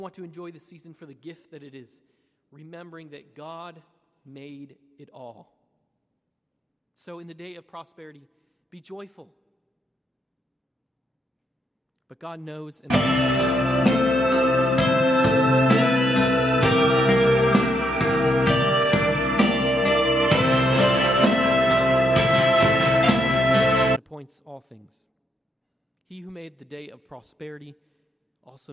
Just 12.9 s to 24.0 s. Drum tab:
CC |x-------|--------|--------|
HH |-xxxxxxx|xxxxxxxx|xxxxxxxx|
TB |--x---x-|--x---x-|--x---x-|
SD |--o---o-|--o---o-|--o---o-|
BD |o---oo--|o--ooo--|o---oo--|